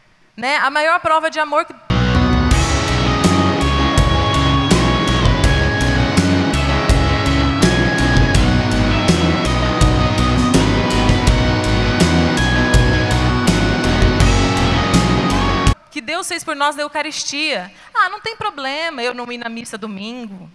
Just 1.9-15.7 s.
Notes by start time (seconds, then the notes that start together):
Already playing: B1 B2 F#3 B3 D#4 D#5 F#5
2.15 B2 F#3 B3, mid tom
2.33 floor tom
2.51 C#2 C#3 E3 G#3 C#4 E5, kick, crash
2.88 B1, ride
3.07 E3 G#3 C#4 D#5
3.24 F#2 C#3 E3 G#3 C#4, snare, ride
3.60 C#2 C#3 E3 G#3 C#4 C#5, muted overdriven electric guitar stroke, ride
3.78 E3 G#3 C#4, muted distorted electric guitar stroke
3.98 C#2, kick, ride
4.15 E3 G#3 C#4
4.33 C#2 C#3 E3 G#3 C#4, ride
4.52 muted overdriven electric guitar stroke, muted distorted electric guitar stroke
4.69 B1 C#3 E3 G#3 C#4 C#5, snare, ride
5.07 B1 C#3 E3 G#3 C#4, ride
5.25 E3 G#3 C#4 B4, kick
5.43 C#2 C#3 E3 G#3 C#4 G#5, kick, ride
5.81 B1, ride
5.97 E3 G#3 C#4 F#5
6.15 F#2 C#3 E3 G#3 C#4, snare, ride
6.51 C#2 C#3 E3 G#3 C#4 E5, muted overdriven electric guitar stroke, ride
6.69 E3 G#3 C#4, muted distorted electric guitar stroke
6.89 C#2, kick, ride
7.06 E3 G#3 C#4
7.25 C#2 C#3 E3 G#3 C#4, ride
7.43 muted overdriven electric guitar stroke, muted distorted electric guitar stroke
7.61 B1 C#3 E3 G#3 C#4 G#5, snare, ride
7.98 B1 C#3 E3 G#3 C#4, ride
8.17 E3 G#3 C#4, kick
8.35 B1 B2 F#3 B3 D#4 F#5, kick, ride
8.71 G#1, ride
8.89 F#3 B3 D#4 E5
9.08 E2 B2 F#3 B3 D#4, snare, ride
9.44 B1 B2 F#3 B3 D#4 D#5, muted overdriven electric guitar stroke, ride
9.62 F#3 B3 D#4, muted distorted electric guitar stroke
9.81 B1, kick, ride
10.00 F#3 B3 D#4
10.18 B1 B2 F#3 B3 D#4, ride
10.36 muted distorted electric guitar stroke, muted overdriven electric guitar stroke, snare
10.54 G#1 B2 F#3 B3 D#4 B4, snare, ride
10.90 G#1 B2 F#3 B3 D#4, ride
11.09 F#3 B3 D#4, kick, snare
11.27 B1 B2 F#3 B3 D#4 F#5, kick, ride
11.64 G#1, ride
11.82 F#3 B3 D#4
12.00 E2 B2 F#3 B3 D#4 F#5, snare, ride
12.36 B1 B2 F#3 B3 D#4 G#5, muted overdriven electric guitar stroke, ride
12.55 F#3 B3 D#4, muted distorted electric guitar stroke
12.74 B1, kick, ride
12.93 F#3 B3 D#4
13.10 B1 B2 F#3 B3 D#4 F#5, ride
13.27 muted distorted electric guitar stroke, muted overdriven electric guitar stroke
13.47 G#1 B2 F#3 B3 D#4 F#5, snare, ride
13.84 E1 B2 F#3 B3 D#4, ride
14.01 F#3 B3 D#4, kick
14.19 F#1 F#2 C#3 F#3 A#3 C#4 E5, kick, crash
14.57 E1, ride
14.74 F#3 A#3 C#4 D#5
14.93 B1 F#2 C#3 F#3 A#3 C#4, snare, ride
15.30 F#1 C#3 F#3 A#3 C#4 C#5, muted overdriven electric guitar stroke, ride
15.48 F#3 A#3 C#4, muted distorted electric guitar stroke
15.67 F#1, kick, ride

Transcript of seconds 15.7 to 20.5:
que Deus fez por nós na Eucaristia. Ah, não tem problema eu não ir na missa domingo.